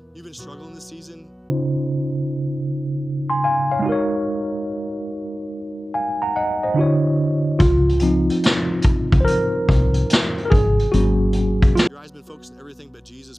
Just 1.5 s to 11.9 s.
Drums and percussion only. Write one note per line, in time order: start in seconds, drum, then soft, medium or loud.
7.60 kick loud
7.60 closed hi-hat medium
7.89 closed hi-hat soft
8.00 closed hi-hat medium
8.30 closed hi-hat soft
8.44 snare loud
8.44 closed hi-hat medium
8.82 kick medium
8.82 closed hi-hat medium
9.12 kick medium
9.12 closed hi-hat medium
9.27 closed hi-hat medium
9.69 kick medium
9.69 closed hi-hat medium
9.94 closed hi-hat soft
10.10 snare loud
10.10 closed hi-hat medium
10.38 closed hi-hat soft
10.52 kick loud
10.52 closed hi-hat medium
10.79 closed hi-hat soft
10.93 closed hi-hat medium
11.33 closed hi-hat medium
11.63 kick medium
11.63 closed hi-hat medium
11.77 snare loud
11.77 closed hi-hat medium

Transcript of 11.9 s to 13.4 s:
Your eyes been focused on everything but Jesus.